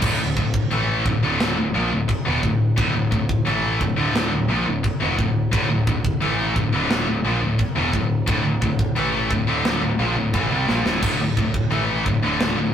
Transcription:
0.02 D1 D2 A2, kick, crash, china
0.20 D1 D2 A2
0.37 D1 D2 A2, kick
0.54 kick
0.71 A1 A2 E3 A3, china
1.06 D1 D2 A2, kick
1.23 D1 D2 A2 D3
1.40 snare, china
1.57 D1 D2 A2
1.74 A#1 A#2 F3
1.92 D1 D2 A2
2.08 muted distorted electric guitar stroke, muted picked electric bass stroke, kick, china
2.25 E1 E2 B2
2.43 D1 D2 A2, kick
2.77 D1 D2 A2, kick, china
2.94 D1 D2 A2
3.11 D1 D2 A2, kick
3.29 kick
3.45 A1 A2 E3 A3, china
3.80 D1 D2 A2, kick
3.96 D1 D2 A2 D3
4.15 snare, china
4.31 D1 D2 A2
4.49 A#1 A#2 F3
4.66 D1 D2 A2
4.84 muted distorted electric guitar stroke, muted picked electric bass stroke, kick, china
5.00 E1 E2 B2
5.18 D1 D2 A2, kick
5.52 D1 D2 A2, kick, china
5.69 D1 D2 A2
5.87 D1 D2 A2, kick
6.05 kick
6.21 A1 A2 E3 A3, china
6.56 D1 D2 A2, kick
6.73 D1 D2 A2 D3
6.90 snare, china
7.08 D1 D2 A2
7.24 A#1 A#2 F3
7.42 D1 D2 A2
7.58 muted distorted electric guitar stroke, muted picked electric bass stroke, kick, china
7.76 E1 E2 B2
7.93 D1 D2 A2, kick
8.27 D1 D2 A2, kick, china
8.45 D1 D2 A2
8.61 D1 D2 A2, kick
8.79 kick
8.96 A1 A2 E3 A3, china
9.31 D1 D2 A2, kick
9.47 D1 D2 A2 D3
9.65 snare, china
9.82 D1 D2 A2
9.99 A#1 A#2 F3
10.16 D1 D2 A2
10.34 A1 A2 E3, kick, china
10.50 C2 C3 G3
10.68 A#1 A#2 F3, snare
10.85 D1 D2 A2, snare
11.02 D1 D2 A2, kick, crash, china, splash
11.20 D1 D2 A2
11.37 D1 D2 A2, kick
11.54 kick
11.71 A1 A2 E3 A3, china
12.05 D1 D2 A2, kick
12.23 D1 D2 A2 D3
12.40 snare, china
12.57 D1 D2 A2

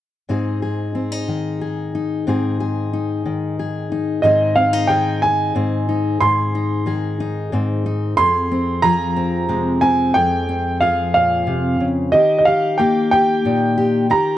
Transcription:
0.29 G#2 C4 D#4 G#4
0.62 G#4
0.95 C4
1.12 D#4
1.28 D#3
1.61 G#4
1.95 D#4
2.27 G#2 C4 D#4 G#4
2.60 G#4
2.93 D#4
3.26 D#3
3.59 G#4
3.92 D#4
4.22 G#2 D#3 C4 D#4 G#4 D#5
4.56 C4 F5
4.73 D#4
4.87 D#3 G#4 G5
5.22 D#4 G#5
5.55 G#2 C4
5.89 D#4
6.21 G#2 G#4 C6
6.55 D#4
6.86 D#3 G#4
7.20 D#4
7.52 G#2 C4
7.86 D#4
8.17 F2 G#4 C6
8.51 C4
8.82 F3 G#4 A#5
9.16 C4
9.48 C3 G#3
9.81 C4 G#5
10.14 F2 G#4 G5
10.49 C4
10.81 F3 G#4 F5
11.14 A#2 F5
11.47 C3
11.80 C#3
12.12 D#3 G4 D#5
12.39 D#5
12.45 G4 F5
12.78 A#3 G4 G5
13.11 G4 G5
13.45 A#2 D#4
13.78 G4
14.10 D#3 G4 A#5

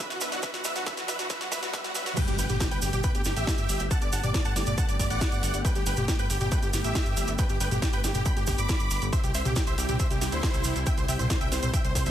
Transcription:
Already playing: B2 F#3 D4 B4 F#5, riser
0.10 F#4, snare, closed hi-hat, cabasa
0.21 B4 E5, snare, open hi-hat, cabasa
0.32 F#4, snare, closed hi-hat, cabasa
0.43 B4 E5, kick, snare, closed hi-hat, cabasa
0.54 F#4, snare, closed hi-hat, cabasa
0.64 B4 E5, snare, open hi-hat, cabasa
0.76 F#4, snare, closed hi-hat, mid tom, cabasa
0.86 B4 E5, kick, snare, closed hi-hat, cabasa
0.97 F#4, snare, closed hi-hat, cabasa
1.08 B4 E5, snare, open hi-hat, cabasa
1.19 F#4, snare, closed hi-hat, mid tom, cabasa
1.30 B4 E5, kick, snare, closed hi-hat, swell, cabasa
1.41 F#4, snare, closed hi-hat, cabasa
1.52 B4 E5, kick, snare, open hi-hat, cabasa
1.62 F#4, snare, closed hi-hat, cabasa
1.73 B4 E5, kick, snare, closed hi-hat, cabasa
1.84 F#4, snare, closed hi-hat, cabasa
1.95 B4 E5, snare, open hi-hat, cabasa
2.06 F#4, snare, closed hi-hat, cabasa
2.17 A3 B3 G4 B4 G5, kick, closed hi-hat, crash, impact, cabasa
2.27 G1 G4, closed hi-hat, cabasa
2.39 G1 B4 G5, open hi-hat, cabasa
2.49 G1 G4, closed hi-hat, mid tom, cabasa
2.60 G4, kick, snare, closed hi-hat, cabasa
2.71 G1 B4 G5, closed hi-hat, cabasa
2.82 G1 G4, open hi-hat, cabasa
2.93 G1 G4, closed hi-hat, mid tom, cabasa
3.03 B4 G5, kick, closed hi-hat, cabasa
3.15 G1 G4, closed hi-hat, cabasa
3.24 G1 G4, snare, open hi-hat, cabasa
3.36 A1 G4 E5, closed hi-hat, cabasa
3.47 kick, snare, closed hi-hat, cabasa
3.58 G1, closed hi-hat, cabasa
3.69 G1, open hi-hat, cabasa
3.79 G1, closed hi-hat, cabasa
3.91 F#5 A5, kick, closed hi-hat, cabasa
4.01 G1 D5, closed hi-hat, cabasa
4.12 G1 F#5 A5, open hi-hat, cabasa
4.23 G1 D5, closed hi-hat, mid tom, cabasa
4.34 D5, kick, snare, closed hi-hat, cabasa
4.45 G1 F#5 A5, closed hi-hat, cabasa
4.56 G1 D5, snare, open hi-hat, cabasa
4.66 G1 D5, closed hi-hat, mid tom, cabasa
4.78 F#5 A5, kick, closed hi-hat, cabasa
4.89 G1 D5, closed hi-hat, cabasa
4.99 G1 D5, kick, open hi-hat, cabasa
5.10 A1 D5 F#5, closed hi-hat, cabasa
5.21 kick, snare, closed hi-hat, cabasa
5.32 G1, closed hi-hat, cabasa
5.43 G1, open hi-hat, cabasa
5.54 G1, closed hi-hat, cabasa
5.65 B4 G5, kick, closed hi-hat, cabasa
5.75 G1 G4, closed hi-hat, cabasa
5.86 G1 B4 G5, open hi-hat, cabasa
5.96 G1 G4, closed hi-hat, mid tom, cabasa
6.08 G4, kick, snare, closed hi-hat, cabasa
6.19 G1 B4 G5, closed hi-hat, cabasa
6.30 G1 G4, open hi-hat, cabasa
6.41 G1 G4, closed hi-hat, mid tom, cabasa
6.52 B4 G5, kick, closed hi-hat, cabasa
6.63 G1 G4, closed hi-hat, cabasa
6.73 G1 G4, snare, open hi-hat, cabasa
6.84 A1 G4 E5, closed hi-hat, cabasa
6.95 kick, snare, closed hi-hat, cabasa
7.06 G1, closed hi-hat, cabasa
7.17 G1, open hi-hat, cabasa
7.28 G1, closed hi-hat, cabasa
7.38 B4 G5, kick, closed hi-hat, cabasa
7.49 G1 G4, closed hi-hat, cabasa
7.60 G1 B4 G5, open hi-hat, cabasa
7.71 G1 G4, closed hi-hat, mid tom, cabasa
7.82 G4, kick, snare, closed hi-hat, cabasa
7.93 G1 B4 G5, closed hi-hat, cabasa
8.04 G1 G4, snare, open hi-hat, cabasa
8.14 G1 G4, closed hi-hat, mid tom, cabasa
8.25 G5 B5, kick, closed hi-hat, cabasa
8.37 G1 G4, closed hi-hat, cabasa
8.47 G1 G4, kick, open hi-hat, cabasa
8.58 G1 B5 D6, closed hi-hat, cabasa
8.69 kick, snare, closed hi-hat, cabasa
8.80 G1, closed hi-hat, cabasa
8.91 G1, open hi-hat, cabasa
9.02 G1, closed hi-hat, cabasa
9.13 G3 C4 E4 C5 E5, kick, closed hi-hat, cabasa
9.24 C2 G4, closed hi-hat, cabasa
9.34 C2 C5 E5, open hi-hat, cabasa
9.45 C2 G4, closed hi-hat, mid tom, cabasa
9.56 G4, kick, snare, closed hi-hat, cabasa
9.67 C2 C5 E5, closed hi-hat, cabasa
9.78 C2 G4, open hi-hat, cabasa
9.89 C2 G4, closed hi-hat, mid tom, cabasa
9.99 C5 E5, kick, closed hi-hat, cabasa
10.10 C2 G4, closed hi-hat, cabasa
10.21 C2 G4, snare, open hi-hat, cabasa
10.32 D2 E4 C5, closed hi-hat, cabasa
10.43 kick, snare, closed hi-hat, cabasa
10.54 C2, closed hi-hat, cabasa
10.64 C2, open hi-hat, cabasa
10.76 C2, closed hi-hat, cabasa
10.86 E5 G5, kick, closed hi-hat, cabasa
10.97 C2 C5, closed hi-hat, cabasa
11.08 C2 E5 G5, open hi-hat, cabasa
11.19 C2 C5, closed hi-hat, mid tom, cabasa
11.30 C5, kick, snare, closed hi-hat, cabasa
11.41 C2 E5 G5, closed hi-hat, cabasa
11.52 C2 C5, snare, open hi-hat, cabasa
11.63 C2 C5, closed hi-hat, mid tom, cabasa
11.73 E5 G5, kick, closed hi-hat, cabasa
11.84 C2 C5, closed hi-hat, cabasa
11.95 C2 C5, kick, open hi-hat, cabasa
12.06 D2 C5 E5, closed hi-hat, cabasa

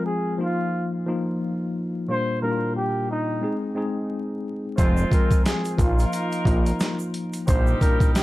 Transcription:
Already playing: F3 G#3 C4 F4
0.06 G#4
0.38 F3 A#3 D#4 F4
0.43 F4
1.06 F3 A#3 D#4 F4
2.08 A#2 G3 A#3 D4 F4 C5
2.42 A#2 G3 A#3 D4 E4 A#4
2.51 F4
2.76 G4
3.11 D#4
3.41 G#3 C4 D#4 G#4
3.75 G#3 C4 D#4 G#4
4.77 F1 F3 G#3 C4 F4 C5, kick, closed hi-hat, shaker
4.97 shaker
5.10 F3 G#3 C4 F4 A#4, kick, closed hi-hat, shaker
5.31 kick, closed hi-hat, shaker
5.45 G#4, snare, closed hi-hat, shaker
5.65 closed hi-hat, shaker
5.77 A#1 F3 A#3 D#4 F4 A#4, kick, closed hi-hat, shaker
5.99 closed hi-hat, shaker
6.13 closed hi-hat, shaker
6.32 closed hi-hat, shaker
6.45 A#1 F3 A#3 D#4 F4, kick, closed hi-hat
6.66 closed hi-hat, shaker
6.80 snare, closed hi-hat, shaker
6.99 shaker
7.14 closed hi-hat
7.33 closed hi-hat, shaker
7.47 A#1 A#2 G3 A#3 D4 D#4 F4 G4 C5, kick, closed hi-hat, shaker
7.67 shaker
7.81 A#2 G3 A#3 D4 E4 A#4, kick, closed hi-hat, shaker
7.91 F4
8.00 kick, closed hi-hat, shaker
8.15 G4, snare, closed hi-hat, shaker

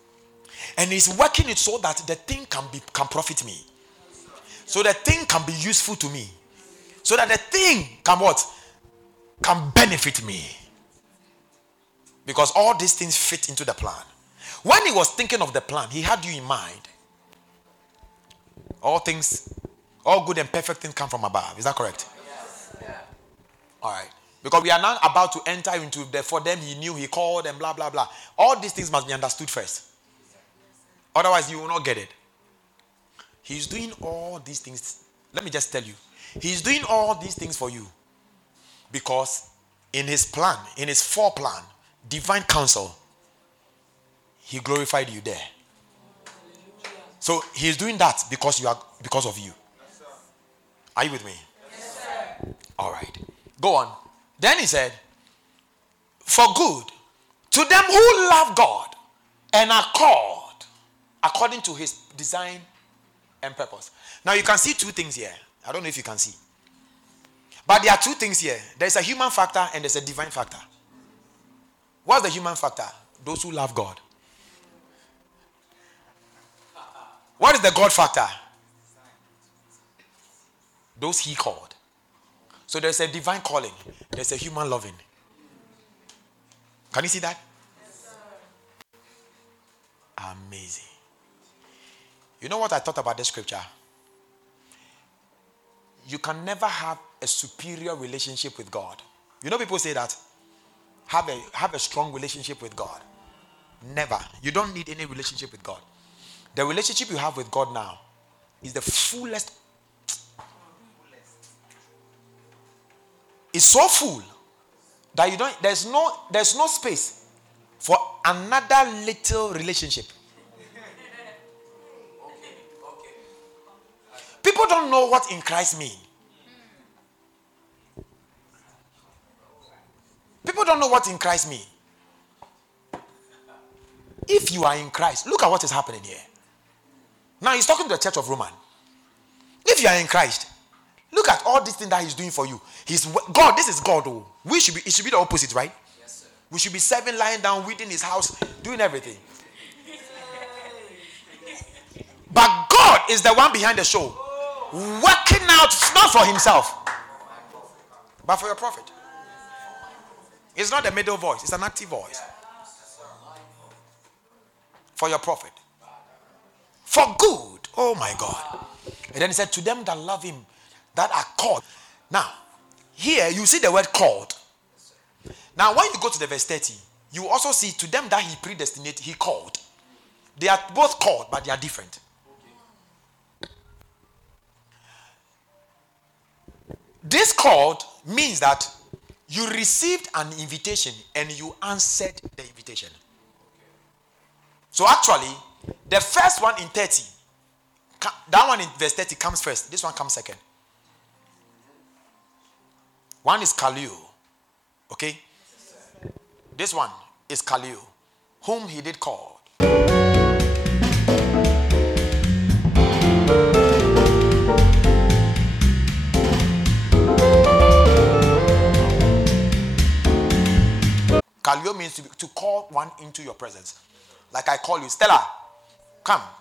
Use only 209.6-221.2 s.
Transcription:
209.62 D2 C#3 D4 F#4 B4 D5, ride
209.71 B1
209.80 A1
209.88 F#2 F#4 C#5, hi-hat pedal, ride
210.14 B1 B3 E4 A4 B4, ride
210.40 C#2, hi-hat pedal, ride
210.55 ride
210.65 B1, ride
210.82 snare
210.91 A1, hi-hat pedal, ride
211.08 B3 E4 A4 C#5, snare, ride
211.18 B1, ride
211.33 B3 E4 A4 E5
211.44 C#2, hi-hat pedal, ride
211.70 D2 D#4 F#4 A4 C5, ride
211.96 D#2, hi-hat pedal, ride
212.12 kick, ride
212.22 F#2, ride
212.49 A2, floor tom, hi-hat pedal
212.64 muted upright bass stroke, mid tom
212.75 G2 G3 C4 F4 A4, kick, crash
212.91 snare
213.01 F2 A2 F4, hi-hat pedal, ride
213.27 E2 D3 A#4, ride
213.43 muted upright bass stroke
213.53 D2 C3 A4, hi-hat pedal, ride
213.62 snare
213.69 snare, ride
213.79 A#1 A#2 G4, ride
213.95 A3 D4 G4 A#4, snare
214.05 A1, hi-hat pedal, ride
214.21 ride
214.31 G1, ride
214.47 A3 D4 G4 A#4
214.58 F1, hi-hat pedal, ride
214.73 ride
214.84 G1 G3 C4 F4 A4, ride
215.09 A1, hi-hat pedal, ride
215.36 A#1, ride
215.50 muted upright bass stroke
215.61 C2, hi-hat pedal, ride
215.87 D2, ride
216.14 E2 G3 C4 F4 A4, hi-hat pedal, ride
216.23 D2, snare
216.31 A#1, snare
216.40 F2, ride
216.66 A2, hi-hat pedal, ride
216.92 G2 F#3 B3 E4 G#4, ride
217.07 G3 C4 F4 A4
217.17 F2 F3 C5, hi-hat pedal, ride
217.33 kick, ride
217.43 E2 F3 D5, ride
217.59 F3 D5, kick, crash
217.69 D2, hi-hat pedal
217.84 D3 A#4, snare, ride
217.95 A1 G3 C4 F4 A4, ride
218.10 D3 A4
218.21 G1, hi-hat pedal, ride
218.35 F3 C5
218.48 F1, ride
218.74 G1, hi-hat pedal, ride
218.90 ride
218.99 A1 A#3 E4 A4 C5, ride
219.26 B1, hi-hat pedal, ride
219.52 C2, ride
219.78 D2, hi-hat pedal, ride
220.04 D#2 A3 C4 D#4 F#4, ride
220.30 F#2, hi-hat pedal, ride
220.45 ride
220.57 A2
220.82 G#2, hi-hat pedal, ride
220.98 ride
221.08 C#2 G#2 G#3 C#4 F#4 B4, ride
221.12 D#4

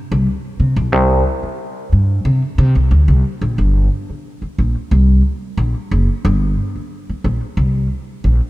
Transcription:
0.12 C2
0.60 C3
0.76 B1
0.92 C2
1.43 muted upright bass stroke
1.93 G2
2.25 C3
2.58 C3
2.75 C2
2.91 D2
3.08 C2
3.41 A#1
3.58 G1
4.09 muted upright bass stroke
4.42 muted upright bass stroke
4.58 A#1
4.91 C2
5.57 A#1
5.91 F#1
6.25 G1
6.75 muted upright bass stroke
7.09 muted upright bass stroke
7.24 A#1
7.57 C2
8.24 A#1

